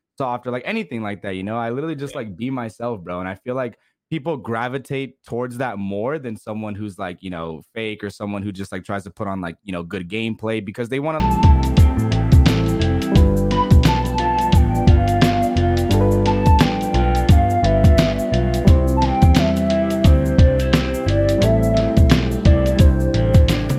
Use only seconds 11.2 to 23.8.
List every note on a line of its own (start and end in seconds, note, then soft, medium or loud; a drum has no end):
11.20 11.34 B1 medium
11.20 13.15 A2 medium
11.20 13.11 E3 medium
11.20 12.41 G3 medium
11.20 13.84 G3 medium
11.20 11.77 C4 medium
11.20 12.42 C4 medium
11.20 13.11 C4 medium
11.20 11.42 E4 medium
11.20 12.43 E4 medium
11.20 12.44 A4 medium
11.20 13.13 A4 medium
11.20 21.37 G5 medium
11.20 12.11 A5 loud
11.31 shaker soft
11.43 11.71 C2 medium
11.43 12.10 E4 medium
11.43 kick medium
11.43 closed hi-hat medium
11.63 closed hi-hat medium
11.63 shaker soft
11.77 12.45 C4 medium
11.77 kick medium
11.77 closed hi-hat medium
11.77 shaker medium
11.97 12.09 A2 medium
11.97 shaker soft
12.11 12.28 A1 medium
12.11 12.78 E4 medium
12.11 closed hi-hat medium
12.32 12.43 C2 medium
12.32 kick medium
12.32 closed hi-hat soft
12.32 shaker soft
12.45 12.73 A1 medium
12.45 13.11 G3 medium
12.45 13.24 C4 medium
12.45 13.16 C4 medium
12.45 13.16 E4 medium
12.45 13.16 A4 medium
12.45 snare loud
12.45 closed hi-hat medium
12.45 shaker medium
12.66 closed hi-hat soft
12.66 shaker medium
12.79 12.97 F1 medium
12.79 13.23 E4 medium
12.79 closed hi-hat medium
13.02 closed hi-hat medium
13.02 shaker soft
13.12 13.59 G1 loud
13.12 15.85 G3 medium
13.12 15.86 D4 medium
13.12 15.87 F4 medium
13.12 18.62 D5 medium
13.12 kick loud
13.12 closed hi-hat loud
13.16 15.89 G2 medium
13.16 18.63 F4 medium
13.16 18.63 B4 medium
13.16 15.88 B4 medium
13.16 shaker medium
13.37 shaker medium
13.50 14.53 B3 medium
13.50 13.65 B5 loud
13.50 snare soft
13.50 closed hi-hat medium
13.71 14.49 B1 medium
13.71 kick medium
13.71 closed hi-hat medium
13.71 shaker soft
13.83 16.60 F3 medium
13.83 snare loud
13.83 closed hi-hat medium
13.83 shaker medium
13.87 14.58 A5 loud
14.05 closed hi-hat soft
14.05 shaker soft
14.18 14.87 F4 medium
14.18 closed hi-hat medium
14.38 closed hi-hat medium
14.38 shaker soft
14.52 14.81 A1 loud
14.52 15.21 B3 medium
14.52 kick medium
14.52 closed hi-hat medium
14.52 shaker medium
14.57 14.91 G5 medium
14.75 shaker soft
14.87 15.42 G1 medium
14.87 15.56 F4 medium
14.87 15.92 F5 loud
14.87 kick medium
14.87 closed hi-hat medium
15.08 closed hi-hat soft
15.08 shaker soft
15.21 16.25 B3 medium
15.21 snare loud
15.21 closed hi-hat medium
15.21 shaker medium
15.43 shaker medium
15.56 15.84 F1 medium
15.56 16.94 F4 medium
15.56 closed hi-hat medium
15.77 closed hi-hat medium
15.77 shaker soft
15.89 16.47 G1 loud
15.89 18.66 G2 medium
15.89 17.59 G3 medium
15.89 17.59 D4 medium
15.89 17.60 F4 medium
15.89 closed hi-hat medium
15.89 shaker medium
15.94 16.00 A4 medium
16.01 17.64 B4 medium
16.11 shaker soft
16.26 17.28 B3 medium
16.26 16.63 A5 loud
16.26 snare soft
16.26 closed hi-hat medium
16.46 16.85 A1 medium
16.46 kick medium
16.46 closed hi-hat soft
16.46 shaker soft
16.59 18.75 F3 medium
16.59 17.30 G5 loud
16.59 snare loud
16.59 closed hi-hat medium
16.59 shaker medium
16.81 closed hi-hat soft
16.81 shaker soft
16.94 17.22 B1 medium
16.94 17.63 F4 medium
16.94 closed hi-hat medium
17.15 closed hi-hat soft
17.15 shaker soft
17.29 17.57 G2 loud
17.29 17.96 B3 medium
17.29 17.67 F5 medium
17.29 kick loud
17.29 closed hi-hat medium
17.29 shaker medium
17.50 shaker soft
17.63 18.18 G1 loud
17.63 18.64 G3 soft
17.63 18.66 D4 soft
17.63 18.31 F4 medium
17.63 18.67 F4 soft
17.63 18.67 B4 medium
17.63 18.67 E5 loud
17.63 closed hi-hat medium
17.84 kick medium
17.84 closed hi-hat medium
17.84 shaker soft
17.97 18.75 B3 medium
17.97 snare loud
17.97 closed hi-hat medium
17.97 shaker medium
18.19 shaker medium
18.32 18.60 B1 medium
18.32 18.75 F4 medium
18.32 closed hi-hat medium
18.54 closed hi-hat medium
18.54 shaker soft
18.65 19.11 C2 loud
18.65 21.42 C3 medium
18.65 21.37 G3 medium
18.65 21.38 C4 medium
18.65 23.78 E4 medium
18.65 21.39 E4 medium
18.65 21.39 G4 medium
18.65 23.78 C5 medium
18.65 kick loud
18.65 closed hi-hat medium
18.65 shaker medium
18.70 21.40 C5 loud
18.88 shaker soft
18.96 19.06 A5 medium
19.01 20.05 C4 medium
19.01 19.40 G5 loud
19.01 snare soft
19.01 closed hi-hat medium
19.22 20.01 E2 medium
19.22 kick medium
19.22 closed hi-hat soft
19.22 shaker soft
19.35 22.09 G3 medium
19.35 snare loud
19.35 closed hi-hat loud
19.35 shaker medium
19.39 20.06 E5 loud
19.56 closed hi-hat soft
19.56 shaker soft
19.70 20.38 E4 medium
19.70 closed hi-hat medium
19.90 closed hi-hat soft
19.90 shaker soft
20.04 20.32 D2 loud
20.04 20.72 C4 medium
20.04 21.05 C5 medium
20.04 kick medium
20.04 closed hi-hat medium
20.04 shaker medium
20.25 shaker soft
20.38 20.94 C2 medium
20.38 20.60 D4 medium
20.38 kick loud
20.38 closed hi-hat medium
20.59 21.05 E4 soft
20.59 closed hi-hat medium
20.59 shaker soft
20.72 21.73 C4 medium
20.72 snare loud
20.72 closed hi-hat medium
20.72 shaker medium
20.94 shaker medium
21.06 21.34 G1 medium
21.06 22.46 E4 medium
21.06 21.45 D5 medium
21.06 closed hi-hat medium
21.29 closed hi-hat medium
21.29 shaker soft
21.38 21.86 A1 loud
21.38 22.79 A2 medium
21.38 22.75 G3 medium
21.38 22.76 C4 medium
21.38 22.77 E4 medium
21.38 22.78 A4 medium
21.38 closed hi-hat loud
21.42 22.78 A4 medium
21.42 22.12 E5 medium
21.42 23.78 G5 medium
21.42 shaker medium
21.63 shaker soft
21.74 22.87 C4 medium
21.74 snare soft
21.74 closed hi-hat medium
21.97 22.36 B1 medium
21.97 kick medium
21.97 closed hi-hat soft
21.97 shaker soft
22.10 23.78 G3 medium
22.10 snare loud
22.10 closed hi-hat medium
22.10 shaker medium
22.31 shaker soft
22.45 22.73 C2 medium
22.45 22.88 E4 medium
22.45 22.81 D5 loud
22.45 kick loud
22.45 closed hi-hat medium
22.66 closed hi-hat soft
22.66 shaker soft
22.76 23.07 C2 loud
22.76 23.78 C3 medium
22.76 23.78 G3 medium
22.76 23.78 D4 medium
22.76 23.78 E4 medium
22.76 23.78 C5 medium
22.76 23.78 D5 medium
22.76 kick medium
22.76 closed hi-hat medium
22.76 shaker medium
22.81 23.78 C5 medium
23.00 shaker soft
23.14 23.69 A1 medium
23.14 23.78 E4 medium
23.14 closed hi-hat medium
23.34 kick medium
23.34 closed hi-hat medium
23.34 shaker soft
23.48 23.78 D4 medium
23.48 snare medium
23.48 closed hi-hat loud
23.48 shaker medium
23.69 closed hi-hat soft
23.69 high tom medium
23.69 shaker medium